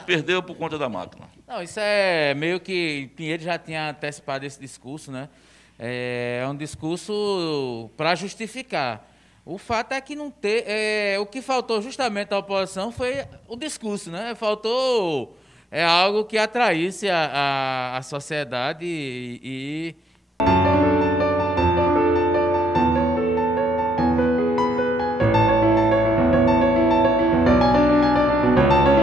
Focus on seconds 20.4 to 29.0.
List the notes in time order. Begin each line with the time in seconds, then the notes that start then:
20.46 F#2 A5
20.65 D5
20.73 D4
20.83 A4
21.01 A5
21.20 D5
21.40 A5
21.57 F2 A5
21.77 D5
21.86 D4
21.96 A4
22.15 A5
22.34 D5
22.54 A5
22.75 E2 A5
22.95 C#5
23.17 A4
23.37 A5
23.57 C#5
23.78 A5
23.98 E2 G#5
24.18 B4
24.38 G#4
24.58 B5
24.78 B4
24.99 G#5
25.20 A1 C#5
25.34 A5
25.48 C#5
25.62 E4
25.77 A5
25.91 C#5
26.05 E4
26.18 E2
26.33 E2 C#5
26.47 A5
26.61 C#5
26.76 E4
26.91 A5
27.05 C#5
27.19 E4
27.32 E2
27.46 B1 D5
27.61 G#5
27.74 D4 D5
27.89 D4
28.03 G#5
28.16 D5
28.29 D4
28.43 B2
28.57 C#2 C#5
28.70 A5
28.85 C#4 C#5
28.97 E4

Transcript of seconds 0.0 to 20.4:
perdeu por conta da máquina. Não, isso é meio que Pinheiro já tinha antecipado esse discurso, né? É um discurso para justificar. O fato é que não ter. É, o que faltou justamente à oposição foi o discurso, né? Faltou é, algo que atraísse a, a, a sociedade e,